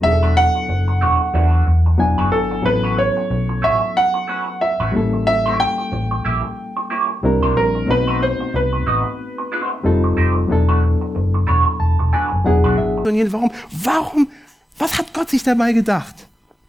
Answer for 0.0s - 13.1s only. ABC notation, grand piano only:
X:1
M:4/4
L:1/8
Q:"Swing 16ths" 1/4=92
K:Emix
V:1 name="Grand piano"
e f6 A | B c2 e f2 e2 | e =g6 _B | B =c B6- |
B6 z2 |]